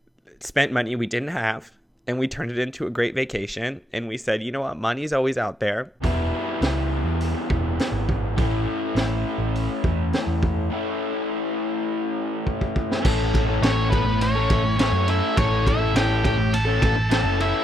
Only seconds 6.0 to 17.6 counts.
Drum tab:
CC |----------------|----------------|----------------|x---------------|
RD |----------------|----------------|----------------|--x-x-x-x-x-x-x-|
HH |o---o---o---o---|o---o---o---o---|----------------|----------------|
SD |----o-------o---|----o-------o---|---------------o|----o-------o---|
BD |o---------o---o-|o---------o---o-|------------ooo-|o-o---o---o-----|

CC |----------------|
RD |x-x-x-x-x-x-x-x-|
HH |----------------|
SD |----o-------o---|
BD |o-o---o---o-----|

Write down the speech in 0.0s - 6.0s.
spent money we didn't have and we turned it into a great vacation. And we said, you know what? Money's always out there.